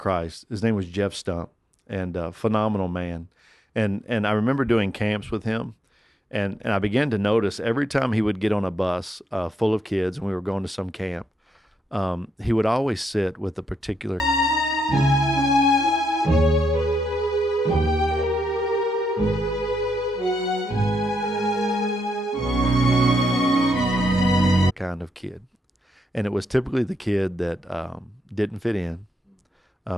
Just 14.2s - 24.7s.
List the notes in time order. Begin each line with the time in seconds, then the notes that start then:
Already playing: C#2 C#3 C#4 A#5
14.49 D#4
14.94 C#2 C#3 E4 G#5
15.39 C#4
15.85 E4
16.29 D#2 D#3 G#4 C#5
16.76 B4
17.69 D#2 D#3 G4 G5
18.18 A#4
19.19 G#1 G#2 G#4 B4
20.20 F#3 F#5
20.71 G#1 G#2 G#3 B4 G#5
21.25 A#4
21.83 G#4
22.37 B1 B2 B3 C#4 D#5 C#6
22.63 D#4
22.87 F#4
23.09 D#4
23.32 B3
23.53 D#4
23.74 F#1 F#2 B3 F#4 B5
23.97 D#4
24.19 B3
24.39 D#4
24.62 F#4